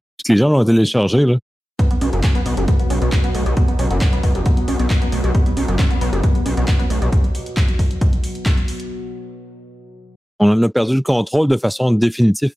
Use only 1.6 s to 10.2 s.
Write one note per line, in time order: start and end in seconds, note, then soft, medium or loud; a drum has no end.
1.79 8.95 B2 medium
1.79 8.95 F#3 medium
1.79 1.88 B3 loud
1.79 kick loud
1.79 closed hi-hat loud
1.91 1.94 B3 loud
1.91 closed hi-hat medium
2.01 2.10 B1 loud
2.01 2.05 C#4 medium
2.01 open hi-hat loud
2.13 2.21 F#1 medium
2.13 2.16 F#4 medium
2.13 closed hi-hat medium
2.24 2.27 C#4 medium
2.24 kick loud
2.24 clap loud
2.24 closed hi-hat loud
2.35 2.41 B3 loud
2.35 closed hi-hat medium
2.46 2.54 B1 loud
2.46 2.55 B3 loud
2.46 open hi-hat medium
2.57 2.65 F#1 medium
2.57 2.63 G4 medium
2.57 closed hi-hat medium
2.68 2.77 B3 loud
2.68 kick loud
2.68 closed hi-hat loud
2.79 2.88 B3 medium
2.79 closed hi-hat medium
2.90 2.98 B1 loud
2.90 2.94 C#4 medium
2.90 open hi-hat loud
3.02 3.09 B1 medium
3.02 3.07 B3 loud
3.02 closed hi-hat medium
3.12 3.18 B3 medium
3.12 kick loud
3.12 clap loud
3.12 closed hi-hat loud
3.24 3.30 B3 loud
3.24 closed hi-hat medium
3.35 3.43 B1 loud
3.35 3.44 A3 medium
3.35 open hi-hat medium
3.46 3.54 B1 medium
3.46 3.52 G4 medium
3.46 closed hi-hat medium
3.57 3.66 B3 loud
3.57 kick loud
3.57 closed hi-hat loud
3.68 3.72 B3 loud
3.68 closed hi-hat medium
3.79 3.87 B1 medium
3.79 3.83 C#4 medium
3.79 open hi-hat loud
3.91 3.98 F#1 medium
3.91 3.94 F#4 medium
3.91 closed hi-hat medium
4.01 4.05 C#4 medium
4.01 kick loud
4.01 clap loud
4.01 closed hi-hat loud
4.13 4.18 B3 loud
4.13 closed hi-hat medium
4.23 4.32 B1 medium
4.23 4.32 B3 loud
4.23 kick medium
4.23 open hi-hat loud
4.35 4.43 F#1 medium
4.35 4.41 G4 medium
4.35 closed hi-hat medium
4.46 4.55 B3 loud
4.46 kick loud
4.46 closed hi-hat loud
4.57 4.66 B3 medium
4.57 closed hi-hat medium
4.68 4.76 B1 medium
4.68 4.72 C#4 medium
4.68 open hi-hat loud
4.79 4.87 B1 medium
4.79 4.85 B3 loud
4.79 closed hi-hat medium
4.90 4.96 B3 medium
4.90 kick loud
4.90 clap loud
4.90 closed hi-hat loud
5.02 5.07 B3 loud
5.02 closed hi-hat medium
5.12 5.21 B1 loud
5.12 5.21 A3 medium
5.12 open hi-hat loud
5.24 5.32 B1 medium
5.24 5.30 G4 medium
5.24 closed hi-hat medium
5.35 5.44 B3 loud
5.35 kick loud
5.35 closed hi-hat loud
5.46 5.50 B3 loud
5.46 closed hi-hat medium
5.57 5.65 B1 loud
5.57 5.60 C#4 medium
5.57 open hi-hat loud
5.68 5.76 F#1 medium
5.68 5.72 F#4 medium
5.68 closed hi-hat medium
5.79 5.83 C#4 medium
5.79 kick loud
5.79 clap loud
5.79 closed hi-hat loud
5.91 5.96 B3 loud
5.91 closed hi-hat medium
6.01 6.10 B1 medium
6.01 6.10 B3 loud
6.01 open hi-hat loud
6.13 6.20 F#1 medium
6.13 6.18 G4 medium
6.13 closed hi-hat medium
6.24 6.32 B3 loud
6.24 kick loud
6.24 closed hi-hat medium
6.35 6.43 B3 medium
6.35 closed hi-hat medium
6.46 6.54 B1 loud
6.46 6.49 C#4 medium
6.46 open hi-hat loud
6.57 6.65 B1 medium
6.57 6.63 B3 loud
6.57 closed hi-hat medium
6.68 6.74 B3 medium
6.68 kick loud
6.68 clap loud
6.68 closed hi-hat loud
6.79 6.85 B3 loud
6.79 closed hi-hat medium
6.90 6.98 B1 medium
6.90 6.99 A3 medium
6.90 open hi-hat loud
7.02 7.09 B1 medium
7.02 7.07 G4 medium
7.02 closed hi-hat medium
7.12 kick loud
7.12 closed hi-hat medium
7.24 closed hi-hat medium
7.35 open hi-hat loud
7.46 closed hi-hat medium
7.57 kick loud
7.57 clap loud
7.57 closed hi-hat medium
7.69 closed hi-hat medium
7.79 kick medium
7.79 open hi-hat loud
7.91 closed hi-hat medium
8.01 kick loud
8.01 closed hi-hat loud
8.13 closed hi-hat medium
8.24 open hi-hat loud
8.35 closed hi-hat medium
8.46 kick loud
8.46 clap loud
8.46 closed hi-hat loud
8.57 closed hi-hat medium
8.68 open hi-hat loud
8.80 closed hi-hat medium